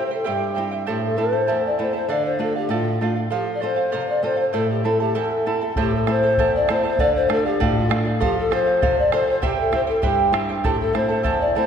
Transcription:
Already playing: C3 C4 E4 G4 C5 E5
0.06 C5
0.11 E4 A4 C5 G5
0.24 G2 E4 G4 C5 E5 G5
0.55 C4 E4 G4 C5 E5 G5
0.71 E4 C5 G5
0.86 A2 E4 G4 A4 C5 E5 A5
1.04 A4
1.16 A3 C4 E4 A4 C5 E5 A5
1.32 E4 A4 A5
1.47 E2 E4 A4 C5 E5 A5
1.66 D5
1.78 A3 C4 E4 A4 C5 E5 A5
1.93 E4 A4 C5 A5
2.09 D3 A4 D5 F5
2.25 C5
2.39 A3 D4 F4 A4 D5 F5
2.55 G4 D5 F5
2.69 A2 F4 A4 D5 F5
3.01 A3 D4 F4 A4 D5 F5
3.16 D5 F5
3.30 F3 G4 A4 C5 F5
3.54 D5
3.60 C4 F4 A4 C5 F5
3.76 C5 F5
3.92 C3 A4 C5 F5
4.09 D5
4.23 C4 F4 A4 C5 F5
4.36 C5 F5
4.53 A2 E4 A4 C5 E5 A5
4.70 G4
4.84 A3 C4 E4 A4 E5 A5
5.00 E4 G4 A4 A5
5.15 E2 E4 A4 C5 E5 A5
5.46 A3 C4 E4 A4 E5 A5
5.61 E4 A4 A5
5.76 A2 E4 G4 A4 C5 E5 A5, bombo low
5.95 A4
6.07 A3 C4 E4 A4 C5 E5 A5, bombo rim
6.23 E4 A4 A5
6.38 E2 E4 A4 C5 E5 A5, bombo low
6.55 D5
6.68 A3 C4 E4 A4 C5 E5 A5, bombo rim
6.83 E4 A4 C5 A5
6.99 D3 A4 D5 F5, bombo low
7.15 C5
7.29 A3 D4 F4 A4 D5 F5, bombo rim
7.46 G4 D5 F5
7.60 A2 F4 A4 D5 F5, bombo low
7.68 G4
7.78 F4
7.89 A3 D4 F4 A4 D5 F5, bombo rim
8.05 D5 F5
8.20 F3 G4 A4 C5 F5, bombo low
8.39 A4
8.51 C4 F4 A4 C5 F5, bombo rim
8.66 C5 F5
8.82 C3 A4 C5 F5, bombo low
8.98 D5
9.12 C4 F4 A4 C5 F5, bombo rim
9.27 C5 F5
9.42 C3 E4 G4 C5 E5 G5, bombo low
9.55 C5
9.60 A4
9.72 C4 E4 G4 C5 E5 G5, bombo rim, bombo low
9.87 E4 A4 C5 G5
10.02 G2 E4 G4 C5 E5 G5, bombo low
10.32 C4 E4 G4 C5 E5 G5, bombo rim
10.49 E4 C5 G5
10.64 A2 E4 G4 A4 C5 E5 A5, bombo low
10.79 A4
10.93 A3 C4 E4 A4 C5 E5 A5, bombo rim
11.08 E4 A4 A5
11.23 E2 E4 A4 C5 E5 A5, bombo low
11.40 D5
11.55 A3 C4 E4 A4 C5 E5 A5

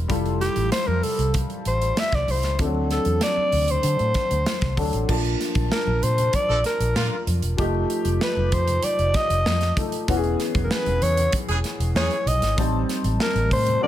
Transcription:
0.08 F1 G3 E4 F4 A4, kick, closed hi-hat
0.25 closed hi-hat, muted conga
0.41 G4, snare, closed hi-hat
0.56 A1, closed hi-hat, high conga
0.72 C5, muted fingered electric bass stroke, snare, closed hi-hat
0.87 F2 A#4, high conga
1.03 A4, open hi-hat, low conga
1.18 C2, closed hi-hat, low conga
1.34 kick, closed hi-hat, muted conga, high conga
1.50 closed hi-hat
1.65 A1 C5, closed hi-hat
1.82 closed hi-hat
1.96 E5, snare, closed hi-hat, muted conga, high conga
2.12 C2 D5, kick, snare, closed hi-hat
2.28 C2 C5, open hi-hat, high conga, low conga
2.43 C#2, snare, closed hi-hat
2.58 D2 F3 C4 D4 A4, kick, closed hi-hat
2.65 F#3
2.75 muted conga
2.90 A4, snare, closed hi-hat
3.05 E2, closed hi-hat, high conga
3.21 D5, snare, closed hi-hat
3.37 high conga
3.52 D2, open hi-hat, low conga
3.68 C5, closed hi-hat, low conga
3.83 D3, closed hi-hat, muted conga, high conga
3.99 A2, closed hi-hat, muted conga
4.14 kick, snare, closed hi-hat, high conga
4.31 D2, closed hi-hat
4.46 snare, closed hi-hat, high conga
4.61 C2, kick, snare, closed hi-hat
4.77 D2 F#3 C4 D4 A4, kick, open hi-hat, high conga, low conga
4.93 A1, closed hi-hat
5.08 A#1 F3 A#3 D4 A5, kick, crash
5.24 closed hi-hat
5.40 snare, closed hi-hat
5.55 A#1, kick, closed hi-hat, high conga
5.72 A#4, snare
5.87 A#1, muted conga, high conga
6.02 A#2 C5, closed hi-hat, low conga
6.18 closed hi-hat, low conga
6.33 D5, kick, closed hi-hat, high conga
6.48 A#1 F3 D4 A4, muted conga
6.64 A#4, snare, closed hi-hat
6.80 A#1, closed hi-hat
6.95 A#2 D3 A#3 F4, snare, muted conga, high conga
7.13 muted conga
7.27 F2, closed hi-hat, high conga, low conga
7.42 E1, closed hi-hat
7.57 F1 F3 A3 D#4 G4, kick, closed hi-hat, muted conga
7.75 muted conga
7.90 closed hi-hat
8.05 F1, closed hi-hat, high conga
8.21 B4, snare
8.36 F1, muted conga, high conga
8.52 F2 C5, kick, closed hi-hat, low conga
8.68 closed hi-hat, low conga
8.83 D5, closed hi-hat, muted conga, high conga
8.99 F1, closed hi-hat, muted conga
9.14 D#5, kick, snare, closed hi-hat
9.30 F1, closed hi-hat
9.46 F2, snare, muted conga, high conga
9.61 snare, closed hi-hat, muted conga
9.77 F3 A3 D#4 A4, kick, closed hi-hat, high conga, low conga
9.92 closed hi-hat
10.08 E1 E3 B3 C#4 F#4, kick, closed hi-hat
10.17 G#4
10.24 closed hi-hat, muted conga
10.39 snare, closed hi-hat
10.55 E1, kick, closed hi-hat, high conga
10.64 A#4
10.71 B4, snare
10.86 E1, closed hi-hat, high conga
11.02 E2 C#5, closed hi-hat, low conga
11.17 closed hi-hat, low conga
11.32 kick, closed hi-hat, high conga
11.48 E1 E3 C#4 G#4, closed hi-hat, muted conga
11.64 snare, closed hi-hat
11.79 E1, closed hi-hat
11.95 E2 E3 C#4 G#4 C#5, snare, muted conga, high conga
12.11 closed hi-hat
12.26 B1 D#5, closed hi-hat, high conga, low conga
12.41 G#1, snare, closed hi-hat
12.57 A1 G3 C4 D#4 A5, kick, closed hi-hat, muted conga
12.89 snare, closed hi-hat
13.04 A1, closed hi-hat, high conga
13.20 A#4, snare
13.35 A1, closed hi-hat, muted conga, high conga
13.51 A2 C5, kick, open hi-hat, low conga
13.67 closed hi-hat, low conga
13.81 F#3 C4 D4 A#4 D5

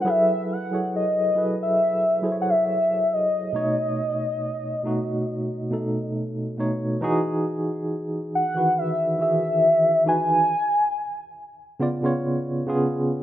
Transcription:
0.02 F#3 E4 F#5
0.06 G#4 A4 B4 E5
0.52 F#5
0.71 F#3 E4 G#4 A4 C#5
0.96 D#5
1.35 F#3 E4 G#4 A4 B4
1.63 E5
2.22 F#3 E4 G#4 A4 C5
2.32 C#5
2.41 F#5
2.50 E5
3.13 D#5
3.53 B2 A3 D#4 C#5
4.83 B2 A3 D#4 F#4
5.70 B2 A3 D#4 A4
6.57 B2 A3 D#4 C#5
7.01 E3 D#4 F#4 G#4
8.35 F#5
8.55 D#3 E3 F#4 B4
8.78 E5
9.19 D#3 E3 F#4 G#4 E5
10.05 E3 D#4 F#4 B4 G#5
11.80 C#3 B3 F4 D5
12.03 C#3 B3 F4 C#5
12.66 C#3 B3 F4 G#4

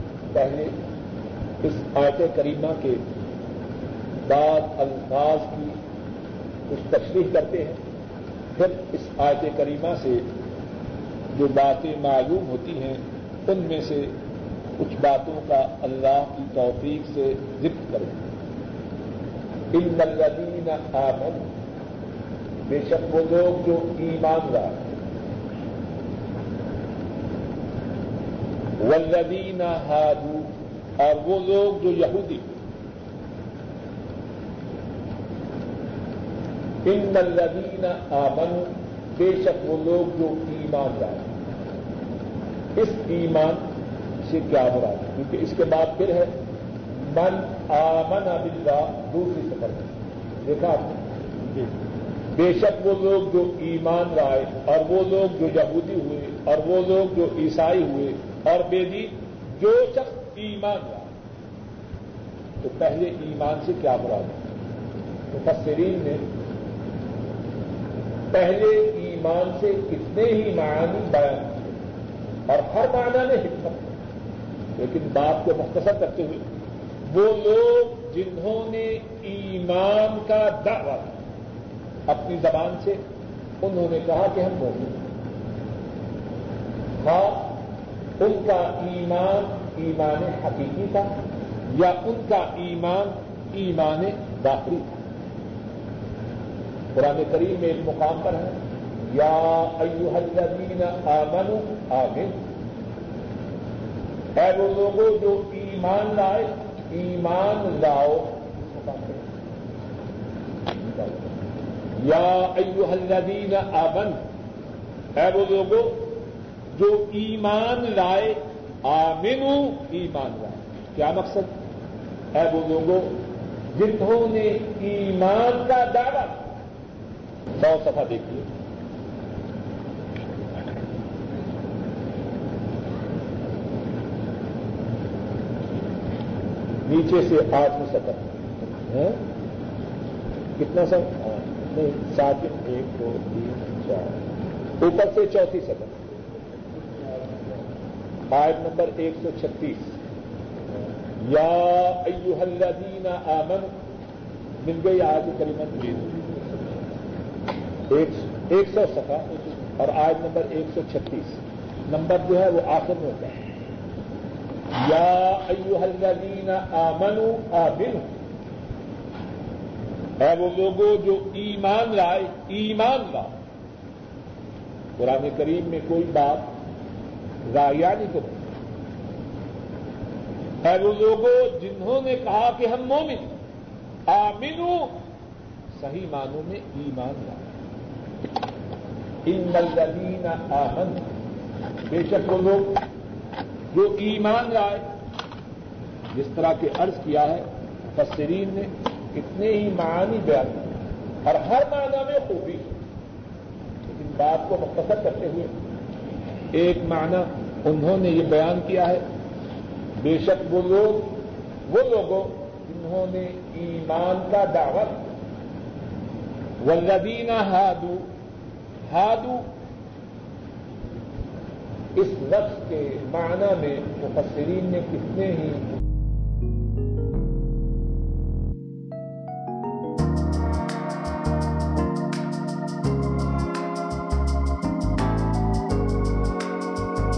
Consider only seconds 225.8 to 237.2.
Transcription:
Already playing: G#1 C#3 F#3 G#3 A#3 D#4
226.42 A#3 F#4
226.77 C4 G#4
226.98 C#4 A#4
227.11 E1 C#3 F#3 G#3 B3
227.15 E4
228.92 E5
229.28 F#5
229.48 A#3 F#4 G#5
229.63 B3 G#4 A#5
229.84 D#4 B4
229.97 D#2 D#3 F#3 A#3 C#4 D#4 F4 D#5 F5 A#5, shaker
230.17 shaker
230.33 shaker
230.53 shaker
230.69 finger snap, shaker
230.90 shaker
231.05 D#2, shaker
231.25 D#2, shaker
231.41 shaker
231.60 shaker
231.77 D#3 F#3 A#3 C#4 F4, shaker
231.96 shaker
232.13 finger snap, shaker
232.32 shaker
232.48 shaker
232.68 shaker
232.83 C#2 F3 G#3 C4 C#4 F4 G#4 C6, shaker
233.02 shaker
233.19 shaker
233.39 shaker
233.55 finger snap, shaker
233.76 shaker
233.91 C#2, shaker
234.10 C#2, shaker
234.27 shaker
234.46 shaker
234.62 G#1 F3 G#3 C4 C#4 D#4, shaker
234.81 G#1, shaker
234.98 A1 E3 A3 B3 C#4 E4 G4 A4 A5 B5, finger snap, shaker
235.18 shaker
235.34 F#5, shaker
235.54 shaker
235.69 G#1 F#3 A#3 C#4 D#4 F#4 G#4 A#4 F#5 C#6, shaker
235.89 shaker
236.05 shaker
236.25 shaker
236.40 finger snap, shaker
236.61 shaker
236.76 G#1, shaker
236.96 G#1, shaker
237.13 shaker

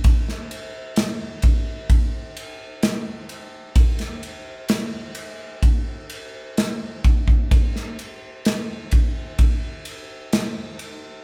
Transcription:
0.04 kick, ride
0.29 snare
0.51 ride
0.96 snare, ride
1.42 kick, ride
1.90 kick, ride
2.37 ride
2.83 snare, ride
3.29 ride
3.76 kick, ride
3.99 snare, ride
4.23 ride
4.69 snare, ride
5.15 ride
5.63 kick, ride
6.10 ride
6.57 snare, ride
7.04 kick, ride
7.28 kick
7.51 kick, ride
7.76 snare
7.99 ride
8.45 snare, ride
8.91 kick, ride
9.39 kick, ride
9.85 ride
10.33 snare, ride
10.79 ride

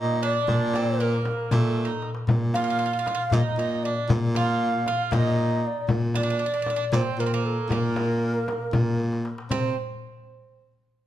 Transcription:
Already playing: A#2 D#4 D#5
0.23 D4 D5
0.48 A#2, frame drum, darbuka dum
0.74 C4, darbuka tek, frame drum
1.00 A#3 A#4
1.25 darbuka tek, frame drum
1.51 A#2 A3 A4, frame drum, darbuka dum
1.77 darbuka tek
1.85 D#4
1.91 darbuka ka
2.02 darbuka tek
2.15 darbuka ka
2.28 A#2, darbuka dum, frame drum
2.54 F4 F5, darbuka tek, frame drum
2.64 F4
2.70 F4
2.79 F4
2.86 F4
2.93 F4
2.99 F4
3.06 F4, darbuka tek, frame drum
3.15 F4
3.30 A#2 D#4 D#5 F5, darbuka dum, frame drum
3.57 A#2 D#4, darbuka ka
3.83 D4 D5, darbuka ka
4.09 A#2, darbuka dum, frame drum
4.35 F4 F5, darbuka tek, frame drum
4.86 F4, darbuka tek, frame drum
5.11 A#2 D#4 F5, frame drum, darbuka dum
5.16 D#5
5.63 D5 D#5
5.88 A#2, frame drum, darbuka dum
6.14 D4 D5, darbuka tek, frame drum
6.23 D4
6.30 D4
6.39 D4
6.46 D4
6.54 D4
6.62 D4
6.66 D4, darbuka tek, frame drum
6.76 D4
6.92 A#2 C4 C5, frame drum, darbuka dum
7.18 A#2 A#3 A#4, darbuka ka
7.26 C4
7.34 A#3
7.46 A4
7.69 A#2 A#3, frame drum, darbuka dum
7.73 A#4
7.96 darbuka tek, frame drum
8.23 darbuka ka
8.48 darbuka tek, frame drum
8.73 A#2, frame drum, darbuka dum
9.00 darbuka tek
9.13 darbuka ka
9.25 darbuka tek
9.38 darbuka ka
9.50 C3 C4 C5, frame drum, darbuka dum

